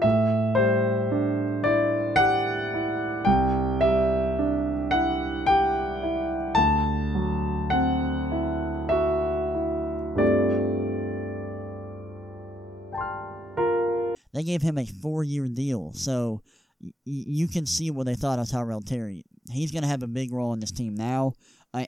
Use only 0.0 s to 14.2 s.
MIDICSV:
0, 0, Header, 1, 2, 480
1, 0, Start_track
1, 0, Tempo, 1073345
1, 19, Time_signature, 3, 2, 24, 8
1, 1459, Tempo, 1100917
1, 2899, Tempo, 1149425
1, 3379, Tempo, 1204819
1, 3859, Tempo, 1282051
1, 4339, Tempo, 1357466
1, 5299, Tempo, 1287554
1, 5759, End_track
2, 0, Start_track
2, 0, Title_t, "Grand piano"
2, 0, Program_c, 0, 0
2, 0, Control_c, 0, 64, 127
2, 7, Note_on_c, 0, 76, 75
2, 16, Note_on_c, 0, 45, 43
2, 26, Control_c, 0, 64, 0
2, 104, Control_c, 0, 64, 127
2, 246, Note_on_c, 0, 72, 72
2, 252, Note_off_c, 0, 76, 0
2, 254, Note_on_c, 0, 55, 40
2, 498, Note_on_c, 0, 62, 40
2, 640, Note_off_c, 0, 55, 0
2, 731, Note_off_c, 0, 72, 0
2, 732, Note_on_c, 0, 74, 76
2, 741, Note_on_c, 0, 64, 41
2, 880, Note_off_c, 0, 62, 0
2, 965, Note_on_c, 0, 78, 96
2, 974, Note_off_c, 0, 74, 0
2, 977, Note_on_c, 0, 67, 43
2, 1123, Note_off_c, 0, 64, 0
2, 1226, Note_on_c, 0, 64, 40
2, 1363, Note_off_c, 0, 67, 0
2, 1440, Note_off_c, 0, 45, 0
2, 1452, Note_on_c, 0, 79, 75
2, 1454, Note_off_c, 0, 78, 0
2, 1460, Note_on_c, 0, 36, 44
2, 1464, Note_off_c, 0, 64, 0
2, 1468, Control_c, 0, 64, 0
2, 1543, Control_c, 0, 64, 127
2, 1694, Note_off_c, 0, 79, 0
2, 1696, Note_on_c, 0, 76, 80
2, 1705, Note_on_c, 0, 55, 39
2, 1948, Note_on_c, 0, 62, 39
2, 2090, Note_off_c, 0, 55, 0
2, 2177, Note_on_c, 0, 78, 83
2, 2183, Note_off_c, 0, 76, 0
2, 2187, Note_on_c, 0, 64, 39
2, 2333, Note_off_c, 0, 62, 0
2, 2419, Note_on_c, 0, 79, 87
2, 2421, Note_off_c, 0, 78, 0
2, 2431, Note_on_c, 0, 67, 42
2, 2569, Note_off_c, 0, 64, 0
2, 2666, Note_on_c, 0, 64, 40
2, 2808, Note_off_c, 0, 67, 0
2, 2883, Note_off_c, 0, 36, 0
2, 2891, Note_on_c, 0, 81, 92
2, 2897, Note_off_c, 0, 79, 0
2, 2902, Note_off_c, 0, 64, 0
2, 2902, Note_on_c, 0, 38, 42
2, 2908, Control_c, 0, 64, 0
2, 2974, Control_c, 0, 64, 127
2, 3142, Note_on_c, 0, 54, 35
2, 3374, Note_on_c, 0, 78, 72
2, 3375, Note_off_c, 0, 81, 0
2, 3384, Note_on_c, 0, 60, 37
2, 3525, Note_off_c, 0, 54, 0
2, 3619, Note_on_c, 0, 64, 40
2, 3765, Note_off_c, 0, 60, 0
2, 3847, Note_on_c, 0, 76, 75
2, 3856, Note_on_c, 0, 66, 41
2, 3857, Note_off_c, 0, 78, 0
2, 3999, Note_off_c, 0, 64, 0
2, 4093, Note_on_c, 0, 64, 33
2, 4236, Note_off_c, 0, 66, 0
2, 4321, Note_on_c, 0, 43, 37
2, 4323, Note_on_c, 0, 55, 30
2, 4325, Note_off_c, 0, 38, 0
2, 4329, Note_on_c, 0, 60, 30
2, 4331, Note_on_c, 0, 57, 30
2, 4332, Note_on_c, 0, 74, 67
2, 4334, Note_off_c, 0, 76, 0
2, 4337, Note_on_c, 0, 65, 26
2, 4340, Note_off_c, 0, 64, 0
2, 4348, Control_c, 0, 64, 0
2, 4434, Control_c, 0, 64, 127
2, 5296, Note_off_c, 0, 74, 0
2, 5302, Note_on_c, 0, 79, 28
2, 5309, Note_on_c, 0, 81, 27
2, 5321, Note_on_c, 0, 84, 27
2, 5333, Note_on_c, 0, 89, 25
2, 5540, Note_off_c, 0, 65, 0
2, 5543, Note_on_c, 0, 70, 63
2, 5546, Note_on_c, 0, 65, 46
2, 5754, Note_off_c, 0, 43, 0
2, 5755, Note_off_c, 0, 55, 0
2, 5758, Note_off_c, 0, 60, 0
2, 5759, Note_off_c, 0, 57, 0
2, 5759, Note_off_c, 0, 65, 0
2, 5759, Note_off_c, 0, 70, 0
2, 5759, Note_off_c, 0, 79, 0
2, 5759, Note_off_c, 0, 81, 0
2, 5759, Note_off_c, 0, 84, 0
2, 5759, Note_off_c, 0, 89, 0
2, 5759, End_track
0, 0, End_of_file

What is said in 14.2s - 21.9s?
They gave him a four-year deal, so you can see what they thought of Tyrell Terry. He's going to have a big role in this team now uh,